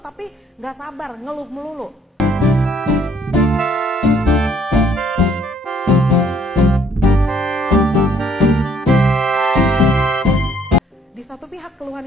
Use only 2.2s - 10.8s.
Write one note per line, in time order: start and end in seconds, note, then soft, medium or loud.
2.20 2.37 G1 medium
2.20 2.37 C4 medium
2.20 2.37 D4 medium
2.20 2.37 E4 medium
2.20 2.84 E4 medium
2.20 2.42 G4 soft
2.20 2.37 C5 medium
2.40 2.60 C2 medium
2.40 2.50 C3 medium
2.40 2.50 E3 medium
2.40 2.50 G3 medium
2.40 2.60 C4 medium
2.40 2.60 D4 medium
2.40 2.50 D4 medium
2.40 2.60 E4 medium
2.40 2.50 E4 medium
2.40 2.64 G4 soft
2.40 2.52 D5 medium
2.65 3.30 G4 medium
2.65 3.08 E5 medium
2.86 3.06 G1 medium
2.86 2.96 C3 medium
2.86 2.96 E3 medium
2.86 2.96 G3 medium
2.86 3.07 C4 medium
2.86 3.07 D4 medium
2.86 2.96 D4 medium
2.86 3.07 E4 medium
2.86 2.97 E4 medium
3.15 3.21 B1 soft
3.22 3.27 C2 soft
3.27 3.32 C#2 medium
3.33 3.53 D2 medium
3.33 3.43 D3 medium
3.33 3.53 A3 medium
3.33 3.43 A3 medium
3.33 3.53 D4 medium
3.33 3.43 D4 medium
3.33 3.53 F4 medium
3.33 3.43 F4 medium
3.33 4.23 F4 medium
3.33 3.57 A4 medium
3.33 3.45 D5 medium
3.58 4.46 A4 medium
3.58 4.05 E5 medium
4.03 4.22 A1 medium
4.03 4.12 D3 medium
4.03 4.22 A3 medium
4.03 4.12 A3 medium
4.03 4.22 D4 medium
4.03 4.12 D4 medium
4.03 4.22 F4 medium
4.03 4.12 F4 medium
4.03 4.14 F5 medium
4.26 4.45 D2 medium
4.26 4.35 D3 medium
4.26 4.45 A3 medium
4.26 4.35 A3 medium
4.26 4.45 D4 medium
4.26 4.35 D4 medium
4.26 4.45 F4 medium
4.26 4.36 F4 medium
4.26 5.15 D5 medium
4.26 4.92 G5 medium
4.71 4.92 A1 medium
4.71 4.81 D3 medium
4.71 4.92 A3 medium
4.71 4.81 A3 medium
4.71 4.92 D4 medium
4.71 4.81 D4 medium
4.71 4.92 F4 medium
4.71 4.82 F4 medium
4.96 5.64 C5 medium
4.96 5.39 F5 medium
5.18 5.38 F2 medium
5.18 5.27 F3 medium
5.18 5.27 G3 medium
5.18 5.38 G3 medium
5.18 5.38 C4 medium
5.18 5.27 C4 medium
5.18 5.38 F4 medium
5.18 5.28 F4 medium
5.43 5.53 D5 medium
5.65 6.76 F4 soft
5.65 6.76 G4 medium
5.65 6.76 C5 medium
5.87 6.07 C2 medium
5.87 5.96 F3 medium
5.87 6.07 G3 medium
5.87 5.97 G3 medium
5.87 6.07 C4 medium
5.87 5.97 C4 medium
5.87 6.07 F4 medium
5.87 5.97 F4 medium
6.10 6.29 F2 medium
6.10 6.19 F3 medium
6.10 6.30 G3 medium
6.10 6.19 G3 medium
6.10 6.30 C4 medium
6.10 6.19 C4 medium
6.10 6.30 F4 medium
6.10 6.20 F4 medium
6.56 6.75 C2 medium
6.56 6.65 F3 medium
6.56 6.76 G3 medium
6.56 6.65 G3 medium
6.56 6.76 C4 medium
6.56 6.66 C4 medium
6.56 6.76 F4 medium
6.56 6.66 F4 medium
6.85 6.90 E1 soft
6.91 6.95 F1 medium
6.96 7.01 F#1 medium
7.02 7.21 G1 medium
7.02 7.11 D3 medium
7.02 7.11 G3 medium
7.02 7.22 A#3 medium
7.02 7.11 A#3 medium
7.02 7.22 D4 medium
7.02 7.12 D4 medium
7.02 7.91 D4 medium
7.02 7.22 G4 medium
7.02 7.12 G4 medium
7.02 7.25 G4 medium
7.02 7.14 A#4 medium
7.27 8.14 G4 medium
7.27 7.74 C5 medium
7.71 7.91 D2 medium
7.71 7.80 D3 medium
7.71 7.80 G3 medium
7.71 7.91 A#3 medium
7.71 7.80 A#3 medium
7.71 7.91 D4 medium
7.71 7.80 D4 medium
7.71 7.91 G4 medium
7.71 7.81 G4 medium
7.71 7.94 D5 medium
7.93 8.14 G1 medium
7.93 8.03 D3 medium
7.93 8.03 G3 medium
7.93 8.14 A#3 medium
7.93 8.03 A#3 medium
7.93 8.14 D4 medium
7.93 8.03 D4 medium
7.93 8.17 D4 medium
7.93 8.14 G4 medium
7.93 8.04 G4 medium
7.93 8.06 A4 medium
8.19 8.83 D4 medium
8.19 8.83 G4 medium
8.19 8.61 A#4 medium
8.40 8.60 D2 medium
8.40 8.49 D3 medium
8.40 8.49 G3 medium
8.40 8.60 A#3 medium
8.40 8.50 A#3 medium
8.40 8.60 D4 medium
8.40 8.50 D4 medium
8.40 8.60 G4 medium
8.40 8.50 G4 medium
8.64 8.75 D5 medium
8.86 9.06 C2 medium
8.86 8.95 C3 medium
8.86 8.95 E3 medium
8.86 8.96 G3 medium
8.86 9.06 C4 medium
8.86 8.96 C4 medium
8.86 9.06 E4 medium
8.86 8.96 E4 medium
8.86 9.06 G4 medium
8.86 10.22 G4 medium
8.86 10.22 C5 medium
8.86 10.22 E5 loud
9.33 9.54 A5 medium
9.55 9.75 G1 medium
9.55 9.64 C3 medium
9.55 9.65 E3 medium
9.55 9.65 G3 medium
9.55 9.75 C4 medium
9.55 9.65 C4 medium
9.55 9.75 E4 medium
9.55 9.65 E4 medium
9.55 9.75 G4 medium
9.55 9.79 A#5 medium
9.78 9.98 C2 medium
9.78 9.88 C3 medium
9.78 9.88 E3 medium
9.78 9.88 G3 medium
9.78 9.98 C4 medium
9.78 9.88 C4 medium
9.78 9.98 E4 medium
9.78 9.88 E4 medium
9.78 9.98 G4 medium
9.78 10.24 C6 medium
10.25 10.45 G1 medium
10.25 10.34 C3 medium
10.25 10.34 E3 medium
10.25 10.34 G3 medium
10.25 10.44 C4 medium
10.25 10.35 C4 medium
10.25 10.45 E4 medium
10.25 10.35 E4 medium
10.25 10.45 G4 medium
10.25 10.68 C6 medium
10.71 10.78 F2 medium
10.71 10.78 C3 medium
10.71 10.78 F3 medium
10.71 10.78 G#3 medium
10.71 10.78 C4 medium
10.71 10.78 F4 medium
10.71 10.78 G#4 medium